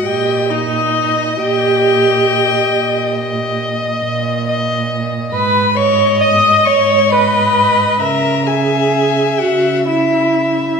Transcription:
X:1
M:12/8
L:1/8
Q:3/8=45
K:D#phr
V:1 name="Violin"
=g d2 g4- g z4 | b c' d' c' b2 a g2 f e2 |]
V:2 name="Violin"
d d3 d3 d3 d2 | z d3 d2 e e3 e2 |]
V:3 name="Viola"
=G D2 G4- G z4 | B c d c B2 A G2 F E2 |]
V:4 name="Cello" clef=bass
A,,3 A,,3 A,,3 A,,3 | G,,3 G,,3 C,3 C,3 |]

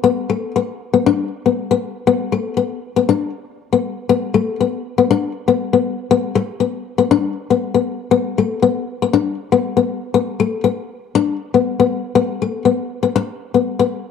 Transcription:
X:1
M:4/4
L:1/16
Q:"Swing 16ths" 1/4=119
K:Bphr
V:1 name="Steel-string acoustic guitar"
B,2 A,2 B,2 z B, D2 z B,2 B,2 z | B,2 A,2 B,2 z B, D2 z3 B,2 z | B,2 A,2 B,2 z B, D2 z B,2 B,2 z | B,2 z2 B,2 z B, D2 z B,2 B,2 z |
B,2 A,2 B,2 z B, D2 z B,2 B,2 z | B,2 A,2 B,2 z2 D2 z B,2 B,2 z | B,2 A,2 B,2 z B, z3 B,2 B,2 z |]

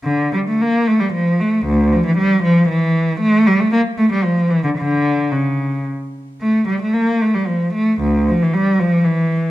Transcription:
X:1
M:3/4
L:1/16
Q:1/4=114
K:Dm
V:1 name="Cello" clef=bass
D,2 G, A, B,2 A, G, F,2 A,2 | D,,2 F, E, G,2 F,2 E,4 | A,2 G, A, B,2 A, G, F,2 E, D, | D,4 ^C,4 z4 |
A,2 G, A, B,2 A, G, F,2 A,2 | D,,2 F, E, G,2 F,2 E,4 |]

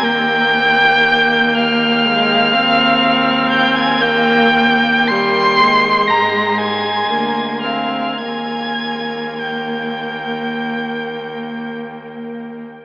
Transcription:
X:1
M:4/4
L:1/16
Q:1/4=57
K:Eb
V:1 name="Violin"
g'6 f'8 g' a' | g'4 c''4 b'2 a'4 f'2 | a'4 g'8 z4 |]
V:2 name="Violin"
g6 f8 g a | g4 c'4 b2 a4 f2 | a4 g8 z4 |]
V:3 name="Viola"
B,8 A,2 C6 | B,2 B,2 G,2 A,6 B,2 C2 | B,16 |]
V:4 name="Cello" clef=bass
E,,16- | E,,8 A,,4 D,,4 | E,,16 |]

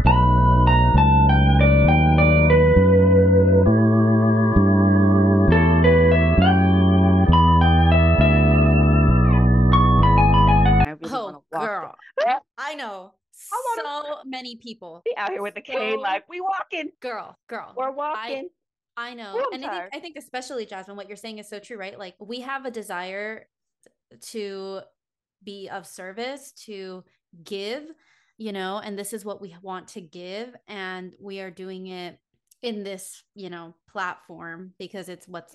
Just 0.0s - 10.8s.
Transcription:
X:1
M:12/8
L:1/16
Q:3/8=66
K:Bdor
V:1 name="Clean electric guitar"
b4 ^a2 =a2 =g2 d2 g2 d2 B8 | z12 A2 B2 e2 =g6 | b2 =g2 e2 e8 z2 c'2 b ^g b g f g |]
V:2 name="Tonewheel organ"
[F,A,^DB]24 | [A,E=Gc]24 | [B,EGd]24 |]
V:3 name="Fingered electric bass" clef=bass
B,,,6 C,,6 ^D,,6 F,,6 | A,,6 =G,,6 E,,6 F,,6 | E,,6 D,,6 B,,,6 G,,,6 |]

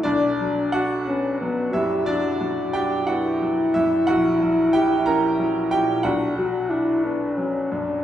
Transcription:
X:1
M:12/8
L:1/8
Q:3/8=60
K:Bm
V:1 name="French horn"
D2 z C B, G F3 E3- | E6 D F E D C D |]
V:2 name="Grand piano"
[Dd]2 [Ff]3 [Ee] [Dd]2 [Gg] [Ff]2 [Ee] | [Ff]2 [Gg] [^A^a]2 [Gg] [Ff]4- [Ff] z |]
V:3 name="Grand piano" clef=bass
B,,, F, D B, F, F,, F, F,, D B, F, F,, | ^A,,, F, E C F, ^A,, B,,, F, D B, F, F,, |]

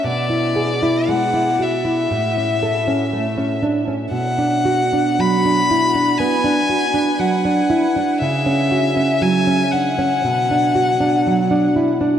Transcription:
X:1
M:4/4
L:1/16
Q:1/4=59
K:Bdor
V:1 name="Violin"
d4 f2 e8 z2 | f4 b4 g4 f4 | e4 g2 f8 z2 |]
V:2 name="Nylon-string guitar"
B,, E G E G, E F E A,, C A C A, C D C | B,, D F D F, D E D B, D F D F, D E D | C, C F C F, C D C B,, D F D F, D E D |]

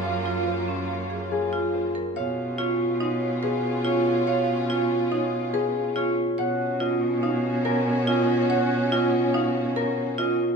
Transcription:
X:1
M:5/4
L:1/8
Q:1/4=142
K:Gblyd
V:1 name="Harp"
[Acdf]2 c2 d2 A2 c2 | [K:C#mix] e2 c2 d2 G2 c2 | e2 c2 d2 G2 c2 | f2 d2 e2 A2 d2 |
f2 d2 e2 A2 d2 |]
V:2 name="Marimba"
z F z D z A z F z B | [K:C#mix] c z E z D z B z E z | c z E z D z B z E z | c z E z D z A z E z |
c z E z D z A z E z |]
V:3 name="Soprano saxophone"
F8- F z | [K:C#mix] E8- E2- | E8- E z | C8- C2- |
C8- C z |]
V:4 name="String section"
[B,F]8- [B,F] z | [K:C#mix] [CE]8- [CE]2- | [CE]8- [CE] z | [CF]8- [CF]2- |
[CF]8- [CF] z |]
V:5 name="Cello" clef=bass
G,,8- G,,2 | [K:C#mix] B,,8- B,,2- | B,,8- B,,2 | B,,8- B,,2- |
B,,8- B,,2 |]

